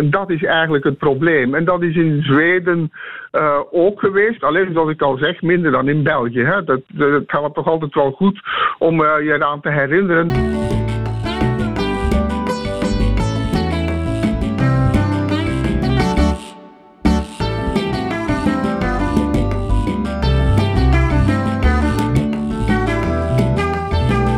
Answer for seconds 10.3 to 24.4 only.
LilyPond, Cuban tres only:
\new Staff \with { instrumentName = "Cuban tres" } { \time 4/4 \key g \major \tempo 4 = 170 fis'8 d'4 a8 fis'8 a4 b'8 | b4 d'8 b4 d'4 cis''8~ | cis''8 a'4 e'8 cis''8 e'4 g'8 | g4 c'8 g4 c'4 fis'8 |
<a d' fis'>8 <a d' fis'>8 r2 <a d' fis'>8 r8 | g4 e'8 g'4 e'4 g8~ | g8 b4 g'4 b4 g8 | g4 e'8 g'4 e'4 r8 |
r8 a4 fis'4 a4 g8 | g4 d'8 g'4 d'4 a8 | }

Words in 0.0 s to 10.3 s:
en, dat is eigenlijk het probleem. En dat is in Zweden uh, ook geweest. Alleen zoals ik al zeg, minder dan in België. Hè. Dat, dat gaat toch altijd wel goed om uh, je eraan te herinneren